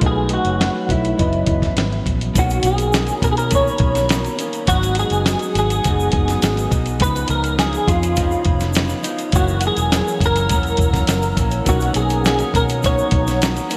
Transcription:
0.00 fingered electric bass B1, clean electric guitar B2 F#3 A3 D#4, synth keys A3 D#4 F#4, kalimba B4, kick, closed hi-hat
0.04 clean electric guitar G#4, synth keys A4
0.11 synth keys B4
0.29 clean electric guitar F#3 A3 D#4, closed hi-hat
0.33 clean electric guitar F#4
0.45 fingered electric bass F#1, kalimba C#5, closed hi-hat
0.61 snare, closed hi-hat
0.89 fingered electric bass B1, clean electric guitar E4, kalimba B4, kick, closed hi-hat
1.05 closed hi-hat
1.16 fingered electric bass F#1, clean electric guitar F#2 E3, synth keys F#3 C#4 E4, kalimba D#5, kick, closed hi-hat
1.20 clean electric guitar B3 C#4, synth keys B4
1.33 closed hi-hat
1.46 fingered electric bass F#1, kalimba E5, kick, closed hi-hat
1.62 kick, snare, closed hi-hat
1.77 fingered electric bass G#1, snare, closed hi-hat
1.93 closed hi-hat
2.06 fingered electric bass A#1, kick, closed hi-hat
2.21 closed hi-hat
2.34 fingered electric bass B1, clean electric guitar B2 D#3 A#3 C#4, ambient pad C#5 A#5 B5 D#6, kick, closed hi-hat, shaker
2.39 clean electric guitar F#4
2.50 closed hi-hat, shaker
2.63 fingered electric bass B1, clean electric guitar G#4, closed hi-hat, shaker
2.78 closed hi-hat, shaker
2.92 snare, closed hi-hat, shaker
3.07 closed hi-hat, shaker
3.22 fingered electric bass B2, clean electric guitar A#4, kick, closed hi-hat, shaker
3.31 clean electric guitar G#4
3.37 clean electric guitar A#4, closed hi-hat, shaker
3.50 clean electric guitar B2 D#3 A#3 C#4, kick, closed hi-hat, shaker
3.55 clean electric guitar C#5
3.67 shaker
3.78 fingered electric bass B1, kick, closed hi-hat
3.95 snare, closed hi-hat, shaker
4.09 snare, closed hi-hat, shaker
4.24 closed hi-hat, shaker
4.39 clean electric guitar D#3 A#3 C#4, closed hi-hat, shaker
4.53 closed hi-hat, shaker
4.67 fingered electric bass G#1, clean electric guitar G#2 F#3 B3 F#4, ambient pad B4 F#5 G#5, kick, closed hi-hat, shaker
4.72 clean electric guitar D#4
4.83 closed hi-hat, shaker
4.95 closed hi-hat, shaker
4.99 clean electric guitar G#4
5.10 fingered electric bass F#1, closed hi-hat, shaker
5.26 snare, closed hi-hat, shaker
5.39 closed hi-hat, shaker
5.55 fingered electric bass G#1, clean electric guitar G#4, closed hi-hat, shaker
5.70 closed hi-hat, shaker
5.84 fingered electric bass F#1, clean electric guitar G#2 F#3 B3 D#4, kick, closed hi-hat, shaker
6.00 shaker
6.12 fingered electric bass F#1, kick, closed hi-hat
6.28 snare, closed hi-hat, shaker
6.42 fingered electric bass G#1, snare, closed hi-hat, shaker
6.57 closed hi-hat, shaker
6.71 fingered electric bass B1, clean electric guitar F#3 B3 D#4, kick, closed hi-hat, shaker
6.86 closed hi-hat, shaker
7.00 fingered electric bass C#2, clean electric guitar C#3 F3 B3 B4, ambient pad C#5 F5 B5, kick, closed hi-hat, shaker
7.04 clean electric guitar D#4
7.16 closed hi-hat, shaker
7.28 fingered electric bass C#2, clean electric guitar A#4, closed hi-hat, shaker
7.44 closed hi-hat, shaker
7.59 clean electric guitar G#4, snare, closed hi-hat, shaker
7.73 closed hi-hat, shaker
7.88 fingered electric bass F2, clean electric guitar F4, kick, closed hi-hat, shaker
8.03 closed hi-hat, shaker
8.16 clean electric guitar C#3 F3 B3 D#4, kick, closed hi-hat, shaker
8.31 shaker
8.45 fingered electric bass F1, kick, closed hi-hat
8.60 snare, closed hi-hat, shaker
8.73 snare, closed hi-hat, shaker
8.89 closed hi-hat, shaker
9.03 clean electric guitar F3 B3 D#4, closed hi-hat, shaker
9.18 closed hi-hat, shaker
9.32 fingered electric bass F#1, clean electric guitar F#2 E3 A#3 F#4, ambient pad F#5 A#5 E6, kick, closed hi-hat, shaker
9.36 clean electric guitar C#4
9.48 shaker
9.61 closed hi-hat, shaker
9.67 clean electric guitar G#4
9.77 fingered electric bass E1, closed hi-hat, shaker
9.92 snare, closed hi-hat, shaker
10.08 shaker
10.20 fingered electric bass F#1, kick, closed hi-hat, shaker
10.26 clean electric guitar A#4
10.36 closed hi-hat, shaker
10.49 fingered electric bass E1, clean electric guitar F#2 E3 A#3 C#4, kick, closed hi-hat, shaker
10.63 closed hi-hat, shaker
10.77 fingered electric bass E1, kick, closed hi-hat, shaker
10.93 kick, snare, closed hi-hat, shaker
11.07 fingered electric bass F#1, snare, closed hi-hat, shaker
11.22 closed hi-hat, shaker
11.37 fingered electric bass A#1, clean electric guitar E3 A#3 C#4, kick, closed hi-hat, shaker
11.51 closed hi-hat, shaker
11.65 fingered electric bass B1, clean electric guitar B2 D#3 A#3 F#4, synth keys F#3 B3 C#4 D#4, ambient pad C#5 F#5 D#6, kick, closed hi-hat, shaker
11.69 clean electric guitar C#4, synth keys A#4
11.80 closed hi-hat, shaker
11.94 fingered electric bass B1, clean electric guitar G#4, closed hi-hat, shaker
12.10 closed hi-hat, shaker
12.25 clean electric guitar G#4, snare, closed hi-hat, shaker
12.39 closed hi-hat, shaker
12.54 fingered electric bass B2, clean electric guitar A#4, kick, closed hi-hat, shaker
12.69 closed hi-hat, shaker
12.82 clean electric guitar B2 D#3 A#3 C#4 C#5, kick, closed hi-hat, shaker
12.98 shaker
13.11 fingered electric bass B1, kick, closed hi-hat
13.27 snare, closed hi-hat, shaker
13.42 snare, closed hi-hat, shaker
13.57 closed hi-hat, shaker
13.69 clean electric guitar D#3 A#3 C#4, closed hi-hat, shaker

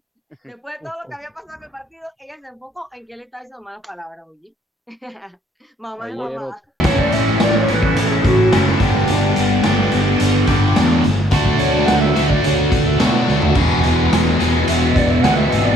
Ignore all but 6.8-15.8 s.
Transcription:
6.84 fingered electric bass A1, overdriven electric guitar A2 E3 A3 C#4 E4, woodwind section C#5, kick, closed hi-hat
6.99 woodwind section D5, kick
7.12 fingered electric bass A1, woodwind section E5, closed hi-hat
7.27 snare
7.40 fingered electric bass A1, woodwind section D5, snare, closed hi-hat
7.55 woodwind section C#5
7.68 fingered electric bass A1, overdriven electric guitar A2 E3 A3 C#4 E4, woodwind section B4, closed hi-hat
7.83 kick
7.96 fingered electric bass A1, woodwind section A4, closed hi-hat
8.12 woodwind section G#4
8.24 fingered electric bass A1, woodwind section F#4, kick, closed hi-hat
8.52 fingered electric bass F#1, overdriven electric guitar A2 E3 A3 C#4 E4, woodwind section E4, snare, closed hi-hat
8.68 woodwind section D4
8.80 fingered electric bass G1, overdriven electric guitar G2 D3 G3 B3 D4 G4, kick, snare, closed hi-hat
8.95 snare
9.07 fingered electric bass G1, closed hi-hat
9.36 fingered electric bass G1, closed hi-hat
9.63 fingered electric bass G1, overdriven electric guitar G2 D3 G3 B3 D4 G4, snare, closed hi-hat
9.91 fingered electric bass G1, closed hi-hat
10.20 fingered electric bass G1, closed hi-hat
10.47 fingered electric bass G1, overdriven electric guitar G2 D3 G3 B3 D4 G4, kick, closed hi-hat
10.76 fingered electric bass E2, snare, closed hi-hat
11.04 fingered electric bass G1, snare, closed hi-hat
11.31 fingered electric bass D2, overdriven electric guitar D3 A3 D4 F#4, woodwind section D5, kick, closed hi-hat
11.46 kick
11.58 fingered electric bass D2, woodwind section C#5, closed hi-hat
11.72 woodwind section D5, snare
11.85 fingered electric bass D2, woodwind section F#5, snare, closed hi-hat
12.00 woodwind section E5
12.16 fingered electric bass D2, overdriven electric guitar D3 A3 D4 F#4, snare, closed hi-hat
12.28 woodwind section D5, kick
12.43 fingered electric bass D2, woodwind section C#5, closed hi-hat
12.70 fingered electric bass D2, woodwind section D5, kick, closed hi-hat
12.85 woodwind section E5
12.99 fingered electric bass B2, overdriven electric guitar D3 A3 D4 F#4, snare, closed hi-hat
13.28 fingered electric bass D2, snare
13.42 floor tom
13.55 fingered electric bass E1, overdriven electric guitar E2 B2 E3 G#3 B3 G#4, kick, crash
13.83 fingered electric bass E1, closed hi-hat
14.13 fingered electric bass E1, snare, closed hi-hat
14.26 snare
14.39 fingered electric bass E1, overdriven electric guitar E2 B2 E3 G#3 B3 G#4, closed hi-hat
14.68 fingered electric bass E1, woodwind section E5, closed hi-hat
14.96 fingered electric bass E1, woodwind section D5, kick, closed hi-hat
15.09 woodwind section E5
15.22 fingered electric bass D2, overdriven electric guitar E2 B2 E3 G#3 B3 G#4, woodwind section F#5, snare, closed hi-hat
15.36 woodwind section E5
15.52 fingered electric bass G#1, closed hi-hat
15.64 woodwind section D5

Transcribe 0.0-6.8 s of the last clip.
Después de todo lo que había pasado en el partido, ella se enfocó en que él estaba diciendo malas palabras, oye. mamá ayer, mamá.